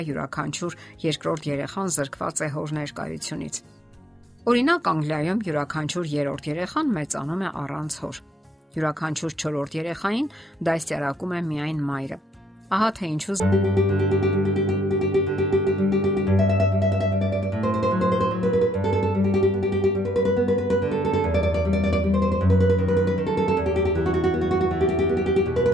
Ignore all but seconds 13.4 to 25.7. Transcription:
nylon-string guitar
13.41 G2
13.52 G4
13.64 G4
13.77 G4
13.89 D3
13.99 G4
14.11 G4
14.23 G4
14.33 G3
14.45 G4
14.56 G4
14.69 G4
14.91 G4
15.01 G4
15.14 G4
15.26 D3
15.38 G4
15.52 G4
15.67 G4
15.78 G3
15.92 G4
16.04 G4
16.17 G4
16.27 G2
16.39 E5
16.49 E5
16.60 E5
16.72 G3
16.82 E5
16.92 E5
17.00 E5
17.12 G3
17.21 D5
17.32 D5
17.43 D5
17.52 A2
17.63 C5
17.74 C5
17.83 C5
17.91 F#3
18.01 C5
18.12 C5
18.21 C5
18.31 F#3
18.43 B4
18.53 B4
18.61 B4
18.74 G2
18.84 A4
18.93 A4
19.03 A4
19.15 G3
19.24 G4
19.34 G4
19.43 G4
19.54 B3
19.63 G4
19.72 G4
19.84 G4
19.95 G3
20.05 B4
20.16 B4
20.25 B4
20.36 B3
20.48 B4
20.58 B4
20.70 B4
20.82 D3
20.91 A4
21.05 A4
21.13 A4
21.24 E2
21.34 D5
21.43 D5
21.54 D5
21.65 G3
21.73 D5
21.84 D5
21.93 D5
22.04 G3
22.14 C5
22.22 C5
22.32 C5
22.41 F#2
22.50 B4
22.60 B4
22.69 B4
22.78 D#3
22.88 B4
22.97 B4
23.07 B4
23.18 D#3
23.27 A4
23.37 A4
23.48 A4
23.57 E2
23.66 G4
23.76 G4
23.85 G4
23.95 E3
24.06 F#4
24.14 F#4
24.24 F#4
24.34 B3
24.41 F#4
24.51 F#4
24.61 F#4
24.71 E3
24.81 G4
24.89 G4
24.99 G4
25.09 B3
25.17 G4
25.26 G4
25.36 G4
25.46 B2
25.56 B4
25.66 B4

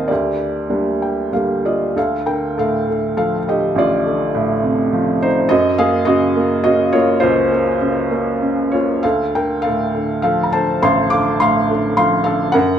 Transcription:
felt piano
Already playing: D#2 D#3 A#3 C4 A#4 C5 D#5 F5 G5 A5
0.08 D2 G4 A#4 D5
0.70 G3 A#3 D4
1.02 G5
1.32 D3 G3 A#3 F5
1.65 F4 D5 D#5
1.96 D2 A4 F5
2.26 D3 A#4 G5
2.57 A2 A4 F5
2.88 D3
3.17 F3 A4 F5
3.38 F5
3.48 D3 G4 D#5
3.76 A1 F4 D5
4.06 D3
4.35 A2
4.64 C3
4.93 F3
5.22 D#4 C5
5.49 F#2 F#4 D#5
5.78 A#3 G#4 F5
6.05 C#3 F#4 D#5
6.36 A#3
6.64 C#4 F#4 D#5
6.93 A#3 F4 C#5
7.20 C#2 F4 C5
7.51 A#3
7.82 C#3
8.11 A#3
8.42 C#4
8.72 A#3 F4 C#5
9.03 D2 A4 F5
9.35 D3 A#4 G5
9.62 A4 F5
9.67 A2
9.95 D3
10.22 F3 A4 F5
10.43 A#5
10.53 D3 C5 A5
10.82 A1 F5 C6
11.10 D3 F5 D6
11.40 A2 F5 C6
11.70 D3
11.97 F3 F5 C6
12.24 D3 A4 F5
12.52 F#2 A#4 F#5

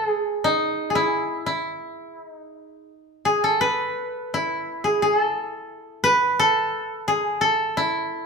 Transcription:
koto
Already playing: A4 B4
0.06 G#4
0.44 D#4
0.90 G#4
0.95 E4
1.46 E4
2.26 D#4
3.25 G#4
3.44 A4
3.61 B4
4.34 E4
4.84 G#4
5.02 G#4
5.17 A4
6.04 B4
6.39 A4
7.08 G#4
7.41 A4
7.77 E4

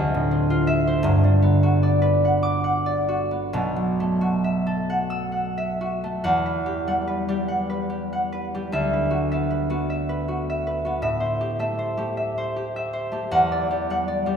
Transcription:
harp
Already playing: D2
0.14 A2
0.31 C4
0.50 F4
0.67 E5
0.87 C5
1.03 G1 G2
1.24 D3
1.42 B3
1.63 F#4
1.83 D5
2.02 B4
2.25 F#5
2.43 D6
2.64 F#5
2.86 D5
3.09 F#4
3.31 B3
3.53 B1 B2
3.76 F#3
4.00 A3
4.21 F#4
4.44 E5
4.67 A4
4.90 F#5
5.10 E6
5.32 F#5
5.58 E5
5.81 F#4
6.04 A3
6.24 E2 F#5
6.46 B4
6.66 G4
6.87 G3 F#5
7.08 B4
7.29 G3 G4
7.48 F#5
7.70 B4
7.90 G4
8.13 F#5
8.32 B4
8.55 G3 G4
8.72 D2 E5
8.93 B4
9.10 F#4
9.31 B3 E5
9.50 B4
9.70 B3 F#4
9.90 E5
10.09 B4
10.28 F#4
10.50 E5
10.67 B4
10.85 B3 F#4
11.02 A2 E5
11.20 C5
11.41 G4
11.59 A3 E5
11.79 C5
11.97 A3 G4
12.17 E5
12.38 C5
12.56 G4
12.76 E5
12.93 C5
13.12 A3 G4
13.31 E2 F#5
13.52 D5
13.71 G4
13.90 G3 F#5
14.08 D5
14.26 G3 G4

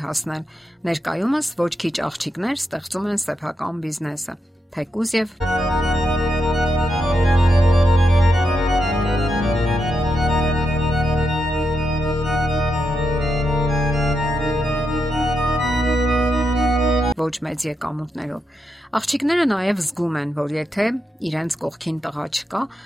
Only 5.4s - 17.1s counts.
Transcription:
pipe organ
5.45 D#1 D#2 F#5
5.57 D#5
5.69 A#4
5.82 F#5
5.93 A#5
6.04 D#5
6.16 A#4
6.28 D#5
6.40 A#4
6.53 F#5
6.65 D#5
6.77 A#4
6.89 F1 F2 G#5
7.01 D5
7.13 A#4
7.24 G#5
7.36 A#5
7.48 D5
7.60 A#4
7.72 D5
7.85 A#4
7.97 G#5
8.08 D5
8.20 A#4
8.33 F#1 F#2 F#5
8.45 D#5
8.56 A#4
8.68 F#5
8.80 G#1 G#2 F5
8.92 D#5
9.04 B4
9.17 F5
9.28 A#1 A#2 G#5
9.41 D5
9.54 A#4
9.66 G#5
9.78 D#1 D#2 F#5
9.91 D#5
10.03 A#4
10.15 F#5
10.28 D#4 A#5
10.40 D#5
10.54 A#4
10.66 D#5
10.78 A#4
10.91 F#5
11.03 D#5
11.16 A#4
11.28 D#1 D#2 A#5
11.52 D#4 A#4
11.77 D#5
12.01 D#4 A#4
12.24 D#4 F#5
12.48 D#4 D#5
12.72 D1 D2 A#5
12.96 A#4
13.20 F5
13.44 A#4
13.69 G#5
13.92 F5
14.16 D#1 D#2 A#5
14.40 D#4 A#4
14.63 D#5
14.87 D#4 A#4
15.11 D#4 F#5
15.35 D#4 D#5
15.59 B1 B2 B5
15.83 D#4 B4
16.07 D#5
16.31 D#4 B4
16.55 D#4 F#5
16.78 D#4 D#5
17.02 B1 B2 G#5

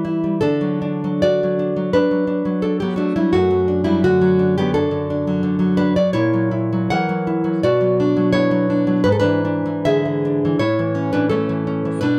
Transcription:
nylon-string guitar
Already playing: E3 G3
0.05 E4
0.24 G3
0.41 D3 D4 A4
0.61 F#3
0.82 D4
1.04 F#3
1.22 D4 F#4 D5
1.43 F#3
1.59 D4
1.76 F#3
1.93 D4 B4
2.11 F#3
2.27 D4
2.45 F#3
2.62 D4 A4
2.80 F#3 B3 G4
2.96 A3 D4 F#4
3.16 F#3 G3 E4
3.33 F#2 A3 F#4
3.51 F#3
3.68 D4
3.84 F#3 G3 E4
4.04 D3 A3 F#4
4.21 F#3
4.39 D4
4.58 F#3 B3 G4
4.74 F#2 D4 A4
4.91 D3
5.10 D4
5.27 F#3
5.43 D3
5.59 F#3
5.77 D4 B4
5.96 F#3 F#4 D5
6.13 A#2 E4 C#5
6.33 F#3
6.51 E4
6.73 F#3
6.90 E3 A#4 F#5
7.09 F#3
7.27 E4
7.44 F#3
7.63 B2 F#4 D5
7.81 F#3
8.00 D4
8.17 F#3
8.33 B3 E4 C#5
8.51 F#3
8.70 D4
8.87 F#3
9.04 G#2 B4
9.12 A4
9.20 E3 D4 B4
9.45 D4
9.66 E3
9.85 D3 G#4 E5
10.05 E3
10.25 D4
10.45 E3
10.59 A2 E4 C#5
10.79 E3
10.95 C#4
11.13 E3 D4 B4
11.29 A3 C#4 A4
11.49 E3
11.67 C#4
11.85 E3
12.01 B2 D4 B4

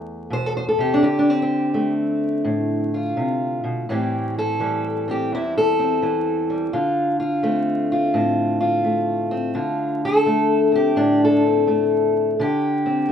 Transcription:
steel-string acoustic guitar
Already playing: E2 A3
0.30 B2 C5
0.46 A4
0.57 C5
0.69 A4
0.78 C3 G4
0.94 D4
1.03 D3 G4
1.19 D4
1.30 C4
1.42 C4
1.74 A3
2.45 A2
2.94 F4
3.17 C3
3.64 B2
3.89 A2 E3 G3 C4 G4
4.39 A4
4.60 E3 G3
5.08 C4 G4
5.32 E2 E4
5.58 A4
5.79 C4
6.02 E3
6.50 G3
6.73 D3 F4
7.20 F4
7.43 A3 C4
7.92 F4
8.14 A2 C4
8.60 F4
8.84 A3
9.31 C4
9.55 D3 F4
10.05 A4
10.26 A3
10.72 C4 G4
10.96 A2 D4
11.25 A4
11.46 C4
11.67 A3
12.39 D3 G4
12.86 C4
13.09 A3

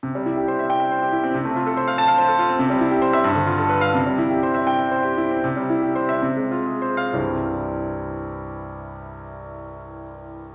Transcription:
grand piano
0.03 C3
0.15 G3
0.26 E4
0.37 G4
0.48 C5
0.59 E5
0.70 G5
0.80 E5
0.91 C5
1.02 G4
1.12 E4
1.23 C4
1.34 C3
1.45 A3
1.55 F4
1.66 A4
1.77 C5
1.88 F5
1.98 A5
2.08 F5
2.18 C5
2.28 A4
2.39 F4
2.49 C4
2.59 C3
2.70 G3
2.81 E4
2.91 G4
3.02 C5
3.13 E5
3.24 G2
3.35 D3
3.46 F4
3.58 A4
3.69 B4
3.81 F5
3.94 C3
4.06 G3
4.19 E4
4.30 G4
4.43 C5
4.55 E5
4.67 G5
4.79 E5
4.91 C5
5.05 G4
5.17 E4
5.31 C4
5.44 C3
5.57 G3
5.70 E4
5.82 G4
5.95 C5
6.09 E5
6.22 C3
6.36 G#3
6.51 F4
6.66 G#4
6.82 C5
6.97 F5
7.13 C2 G2 E3 G3 C4 E4

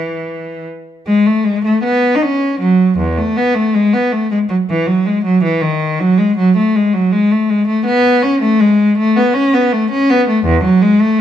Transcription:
cello
Already playing: E3
1.07 G#3
1.26 A3
1.44 G#3
1.65 A3
1.83 B3
2.15 D#4
2.23 C#4
2.60 F#3
2.98 E2
3.18 A3
3.37 B3
3.55 A3
3.74 G#3
3.94 B3
4.12 A3
4.31 G#3
4.49 F#3
4.70 E3
4.87 F#3
5.06 G#3
5.25 F#3
5.44 E3
5.62 D#3
6.00 F#3
6.18 G#3
6.37 F#3
6.57 A3
6.75 G#3
6.94 F#3
7.12 G#3
7.31 A3
7.50 G#3
7.67 A3
7.86 B3
8.23 C#4
8.42 A3
8.60 G#3
8.98 A3
9.17 B3
9.34 C#4
9.54 B3
9.72 A3
9.91 C#4
10.10 B3
10.28 A3
10.45 E2
10.64 F#3
10.82 G#3
11.01 A3

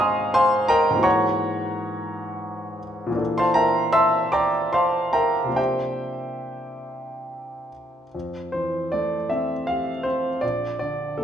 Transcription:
grand piano
Already playing: G#2 D#3 A#3 G4 G#4 C5 F5 A#5 C#6 F6
0.00 D#5 G#5 C6 D#6
0.34 C5 F5 G#5 C6
0.68 A#4 D#5 G5 A#5
0.90 G#2 E3
0.96 A#3 F#4
1.01 G#4 C#5 F#5 A#5 C#6
3.07 A#2 E3
3.12 A#3 D4
3.17 A4
3.38 C5 F5 A5 C6
3.54 A#4 E5 G5 A#5
3.93 E5 A5 C6 E6
4.32 D5 G5 A#5 D6
4.73 C5 F5 A5 C6
5.13 A#4 E5 G5 A#5
5.44 C3 F3
5.49 A#3 D4
5.56 G4 C5 E5 G5
8.15 F2
8.52 E3 C5
8.92 A3 D5
9.29 C4 E5
9.67 G4 F5
10.03 C4 C5
10.41 A#1 D5
10.79 D3 D5
11.18 A#3 A4

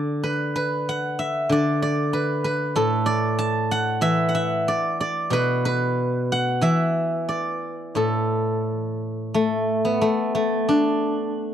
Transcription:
guzheng
Already playing: D3 A4 D5
0.23 B4
0.56 B4
0.89 F#5
1.19 E5
1.49 D3 D5
1.82 D5
2.13 B4
2.44 B4
2.76 A2 A4
3.06 D5
3.39 A5
3.71 F#5
4.01 E3 E5
4.29 F#5
4.35 E5
4.68 D5
5.01 D5
5.30 B2 B4
5.65 B4
6.32 F#5
6.61 E3 E5
7.29 D5
7.95 A2 A4
9.34 A3
9.85 B3
10.01 A3
10.35 A3
10.69 D4

